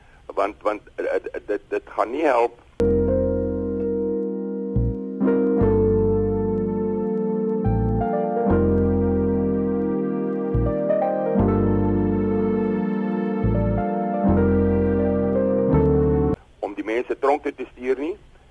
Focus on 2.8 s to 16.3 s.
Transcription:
Already playing: F1 G3 C4 D#4 F4 A#4
3.08 C5
3.80 A#4
4.76 A#1
5.20 G3 C4 D#4
5.25 F4 A#4
5.56 F3 G3 A#3 D4 A4
5.61 G1 F4 A4
7.64 A1 G5
8.01 F5
8.13 D5
8.36 A#4
8.46 D#3 G3 C4 D#4 G4
8.50 F1 F4 A#4
10.54 A#1
10.66 D5
10.89 D5 D#5
11.01 C5 G5
11.26 A#4
11.35 G3 A#3 D4 A4
11.39 G1 F3 F4 G4
11.48 A4
13.43 A1
13.54 D5
13.77 F5
14.14 D5
14.24 C3 G3 C4 D#4 G4
14.28 F1 F4 A4
14.37 A#4
14.99 D5
15.35 C5
15.58 A#4
15.68 D#3 C4 D4
15.72 D2 F#3 C4 D#4 F#4 A4

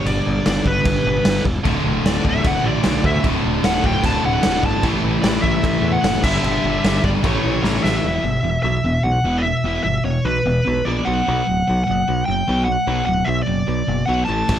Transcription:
Already playing: G2 D3 G3
0.06 G1 D5, crash
0.27 G1
0.46 G1 D5, snare, crash
0.65 G1 B4, kick
0.85 G1, kick, crash
1.06 G1
1.25 G1, snare, crash
1.45 E1, kick
1.65 D1 D2 A2 D3, kick, crash
1.84 D1
2.04 D1 D5, snare, crash
2.25 D1, kick
2.29 E5
2.44 D1 F#5, kick, crash
2.64 A1 D5
2.84 B1, snare, crash
3.04 D2 E5, kick
3.24 D1 D2 A2 D3, kick, crash
3.45 D1
3.64 D1 F#5, snare, crash
3.84 D1 G5, kick
4.04 D1 A5, kick, crash
4.25 D1 F#5
4.43 D1, snare, crash
4.63 G1 A5, kick
4.82 A1 A2 E3 A3, kick, crash
5.04 A1
5.22 A1 D5, snare, crash
5.42 A1 E5, kick
5.63 A1, kick, crash
5.82 E2
5.92 F#5
6.03 F#1, snare, crash
6.23 G1 G2 D3 G3 E5, kick, crash
6.43 G1, crash
6.64 G1
6.84 G1, snare, crash
7.04 G1 D5, kick
7.23 A1 A2 E3 A3 C#5, kick, crash
7.45 A1
7.63 A1 C#5, snare
7.84 A1 E5, snare
8.04 E1 E2 B2 E3
8.24 G1 E2 B2
8.43 E1 E2 B2
8.63 B1 E2 B2 E5
8.84 E1 E2 B2
9.03 B1 E2 B2 F#5
9.24 E1 E2 B2 E3
9.38 D5
9.43 E2 B2 E5
9.64 E1 E2 B2 E3
9.83 G1 E2 B2 E5
10.04 E1 E2 B2 C#5
10.25 B1 E2 B2 B4
10.46 E1 E2 B2
10.65 B1 E2 B2
10.85 A#1 E2 B2 E3 D5
11.05 B1 B2 F#3 B3 F#5
11.26 B1 B2 F#3 B3
11.47 D1 B2 F#3
11.67 B1 B2 F#3
11.84 B2 F#3 F#5
11.90 F#1
12.08 B1 B2 F#3
12.26 F#1 B2 F#3 G5
12.48 B1 B2 F#3 B3
12.64 B2 F#3 F#5
12.87 B1 B2 F#3 B3
13.06 D1 B2 F#3 F#5
13.25 B1 B2 F#3 E5
13.43 D5
13.47 F#1 B2 F#3
13.68 B1 B2 F#3
13.88 F#1 B2 F#3
14.06 B1 B2 F#3 B3 F#5
14.25 A1 A2 E3 A3 A5
14.49 A1 A2 E3 A3, kick, crash

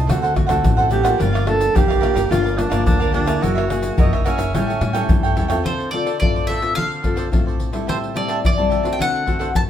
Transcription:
0.07 D2 D3 A3 C4 D4 F#4 A4 C5 F#5, pandeiro, tamborim, shaker, surdo
0.22 A4 C5 F#5, pandeiro, shaker
0.34 A3 C4, muted cavaquinho stroke, pandeiro, tamborim, surdo
0.38 F#4
0.46 D2 A3 C4 A4 C5 F#5, pandeiro, tamborim, shaker
0.51 F#4
0.64 A1 A2, pandeiro, shaker, surdo
0.77 A4 C5 F#5, pandeiro, shaker
0.89 A3 C4 D4 F#4 G4 A4 C5 F#5, pandeiro, shaker
1.03 F3 A#3 D4 A4 C5 F#5, pandeiro, tamborim, shaker
1.18 G1 G2 F4 G4 A#4 D5 F5, pandeiro, shaker, surdo
1.33 A#4 D5 F5, pandeiro, tamborim, shaker
1.46 F3 A#3 D4 A4, muted cavaquinho stroke, pandeiro, tamborim
1.61 pandeiro, shaker
1.74 G1 D3 G4 A#4 D5 F5, pandeiro, shaker, surdo
1.88 A#4 D5 F5, pandeiro, tamborim, shaker
2.00 F3 A#3 D4 G4 A#4 D5 F5, pandeiro, tamborim
2.14 G1 A#4 D5 F5, pandeiro, shaker
2.29 G1 G2 F3 A#3 D4 F4 G4 A#4 D5 F5, pandeiro, tamborim, shaker, surdo
2.43 A#4 D5 F5, pandeiro, shaker
2.57 F3 A#3 D4, muted cavaquinho stroke, pandeiro, tamborim, shaker
2.70 G1 F3 A#3 D4 A#4 D5 F5, pandeiro, tamborim, shaker
2.86 D2 D3 D4, pandeiro, shaker, surdo
3.00 A#4 D5 F5, pandeiro, shaker
3.12 F3 A#3 D4 G4 A#4 D5 F5, pandeiro
3.26 A#3 E4 G#4 A#4 D5 F5, pandeiro, tamborim, shaker
3.41 F#1 F#3 F#4 A#4 C#5 E5, pandeiro, shaker, surdo
3.55 A#4 C#5 E5, pandeiro, tamborim, shaker
3.68 A#3 E4 G#4, muted cavaquinho stroke, pandeiro, tamborim, shaker
3.83 pandeiro, shaker
3.97 F#1 C#3 D#4 F#4 A#4 C#5 E5, pandeiro, shaker, surdo
4.13 A#4 C#5 E5, pandeiro, tamborim, shaker
4.24 A#3 C#4 E4 F#4 G#4 A#4 C#5 E5, pandeiro, tamborim, shaker
4.38 F#1 A#4 C#5 E5, pandeiro, shaker
4.53 A1 A2 G3 C#4 E4 A4 C#5 G5, pandeiro, tamborim, shaker, surdo
4.67 A4 C#5 G5, pandeiro, shaker
4.81 A2 G3 C#4 E4, muted cavaquinho stroke, pandeiro, tamborim
4.93 G3 C#4 E4 A4 C#5 G5, pandeiro, tamborim, shaker
5.09 G2 E3, pandeiro, shaker, surdo
5.23 A4 C#5 G5, pandeiro, shaker
5.36 E2 G3 C#4 E4 A4 C#5 G5, pandeiro
5.48 C4 F4 A4 C#5 G5, pandeiro, tamborim, shaker
5.64 D3 F4 A4 C5 D5, pandeiro, surdo
5.80 pandeiro
5.91 C4 F4 A4 C5 D5, pandeiro
6.05 F4 A4 C5 D5, pandeiro
6.20 A2 C4 F4 A4 D5, pandeiro, surdo
6.35 A4 C5 D5, pandeiro
6.47 F4 A4 C5 D5 E5, pandeiro
6.62 C4 F4 A4 C5 D5, pandeiro
6.75 D3 F4 A4 C5 D5 F5, pandeiro, surdo
6.92 pandeiro
7.03 C4 F4 A4 C5 D5, pandeiro, surdo
7.16 F4 A4 C5 D5, pandeiro
7.32 A2 C4 F4 A4, pandeiro, surdo
7.46 A4 C5 D5, pandeiro
7.60 pandeiro
7.72 G3 C4 E4 A4 C5 D5, pandeiro
7.87 A2 G4 C5 E5 A5, pandeiro, surdo
8.04 pandeiro
8.14 G3 C4 E4 G4 C5 D5 E5 A5, pandeiro
8.28 G4 C5 E5 A5, pandeiro
8.44 E3 D5, pandeiro, surdo
8.58 G3 C4 E4 C5 E5 A5, pandeiro
8.70 G4 C5 E5 A5, pandeiro
8.83 A3 C4 F#4 C5 E5 A5, pandeiro
8.93 G5
8.98 D3 D4 A4 C5 F#5, pandeiro, surdo
9.15 pandeiro
9.26 A3 C4 D4 F#4 A4 C5 F#5, pandeiro, surdo
9.39 D4 A4 C5 F#5, pandeiro
9.54 A2 A5, pandeiro, surdo

